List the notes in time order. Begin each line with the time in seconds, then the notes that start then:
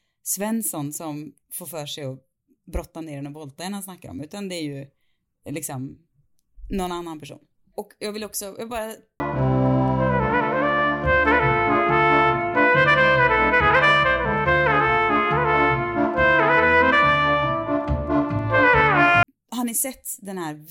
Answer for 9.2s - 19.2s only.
Already playing: D2 F4
9.32 C2 G3 C4 E4
9.98 C5
10.10 B4
10.19 D2 A3 D4 F4 A4
10.30 B4
10.41 A4
10.52 C5
10.62 D5
11.03 D2 F4 C5
11.24 A3 D4 F4 A4
11.32 B4
11.40 A4
11.47 A1
11.67 A3 D4 F4 G#4
11.88 D2 A4
12.10 A3 D4 E4
12.31 A1
12.53 A3 D4 F4 B4
12.74 D2 E4 C5
12.86 D5
12.95 G#3 B3 E4 C5
13.17 B1 B4
13.29 A4
13.37 G#3 B3 D4
13.52 B4
13.59 D2 E4 G#4
13.71 C5
13.79 G#3 B3 E4 D5
14.02 B1 C5
14.19 B4
14.23 D2 G#3 B3 E4 A4
14.45 D2 F4 C5
14.66 A3 D4 F4 A4
14.72 G#4
14.80 A4
14.88 A1 F4
15.08 A3 D4 F4 G#4
15.30 D2 A4
15.37 B4
15.44 A4
15.52 A3 D4 F4
15.74 A1
15.95 A3 D4 E4
16.16 D2 E4 C5
16.37 A3 C4 E4 A4
16.42 G#4 A4
16.49 B4
16.56 E2 A4
16.62 B4
16.80 A3 C4 E4 C5
16.92 D5
17.01 D2 D4
17.23 A3 D4 F4
17.45 A1 E4
17.66 A3 D4 F4
17.87 D2 D4
18.08 A3 D4 F4
18.30 A1
18.50 A3 D4 F4 C5
18.64 B4
18.73 D2 A4
18.93 A3 D4 F4
19.14 A1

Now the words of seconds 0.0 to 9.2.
Svensson som får för sig att brotta ner en och volta en han snackar om, utan det är ju liksom någon annan person. Och jag vill också, jag bara,